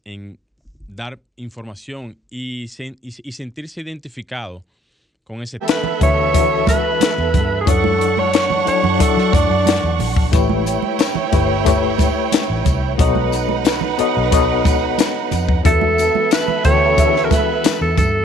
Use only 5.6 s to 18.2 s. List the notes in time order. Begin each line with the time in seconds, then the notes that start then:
Already playing: E3 B3 D4 A4 E5 F#5
5.68 B4, snare, closed hi-hat
5.84 high conga, low conga
6.00 D2 E3 D4 F#4 A4 C#5 E5, kick, closed hi-hat, muted conga
6.33 E3 D4 F#4 A4 E5, kick, closed hi-hat, muted conga
6.67 B4, kick, closed hi-hat, muted conga, high conga
7.01 snare, closed hi-hat, muted conga, high conga
7.18 E2
7.34 G2, kick, closed hi-hat, muted conga, low conga
7.61 G#4
7.66 F#2 F#3 D4 E4 A4 C#5 F#5 C#6, kick, closed hi-hat
7.84 high conga
8.01 closed hi-hat, muted conga
8.17 C#5, high conga
8.33 snare, closed hi-hat, muted conga
8.50 high conga, low conga
8.65 F#3 D4 E4 A4 C#5, muted fingered electric bass stroke, closed hi-hat, muted conga
8.83 F#2, low conga
8.98 F#3 D4 E4 A4 D5, kick, closed hi-hat, muted conga
9.17 F#3, snare
9.33 F#2 D5, kick, closed hi-hat, high conga
9.50 F#2
9.66 snare, closed hi-hat, high conga
9.83 E2
9.99 A#1, open hi-hat, muted conga, low conga
10.16 kick
10.32 A1 A3 E4 G4 B4 C#5 G5, kick, closed hi-hat, tambourine, muted conga
10.49 high conga
10.66 closed hi-hat, tambourine, muted conga
10.82 high conga
10.99 snare, closed hi-hat, tambourine, muted conga
11.15 high conga, low conga
11.32 G1 A3 E4 G4 B4 C#5, kick, closed hi-hat, tambourine, muted conga
11.65 A3 E4 G4 B4 C#5, kick, closed hi-hat, tambourine
11.98 kick, closed hi-hat, tambourine, muted conga, high conga
12.32 snare, closed hi-hat, tambourine, high conga
12.50 A1
12.65 C2, kick, closed hi-hat, tambourine, muted conga, low conga
12.98 B1 B3 D#4 F#4 A4 B4 C#5 D#5 F#5, kick, closed hi-hat, muted conga
13.15 high conga
13.32 closed hi-hat, tambourine
13.49 high conga
13.64 snare, closed hi-hat, tambourine, muted conga
13.81 high conga, low conga
13.98 B3 F#4 A4 C#5 D#5, muted fingered electric bass stroke, closed hi-hat, muted conga
14.17 B1
14.31 B3 F#4 A4 C#5 D#5, kick, closed hi-hat, tambourine, muted conga
14.64 kick, closed hi-hat, tambourine, high conga
14.98 snare, closed hi-hat, tambourine, muted conga, high conga
15.31 F2, closed hi-hat, tambourine, muted conga, low conga
15.49 kick
15.64 E2 E3 B3 D4 F#4 A4 E5, kick, closed hi-hat, muted conga
15.81 high conga
15.98 closed hi-hat, tambourine, muted conga
16.15 high conga
16.31 B4, snare, closed hi-hat, tambourine
16.48 high conga, low conga
16.64 D2 E3 D4 F#4 A4 C#5 G5, kick, closed hi-hat, tambourine
16.97 E3 D4 F#4 G#4 E5, kick, closed hi-hat, tambourine, muted conga
17.06 A4
17.16 snare
17.24 A#4
17.31 B4, kick, closed hi-hat, tambourine, muted conga, high conga
17.64 snare, closed hi-hat, tambourine, high conga
17.81 E2 A4
17.97 G2 A4, kick, closed hi-hat, tambourine, muted conga, low conga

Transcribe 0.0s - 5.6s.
en dar información y, y sentirse identificado con ese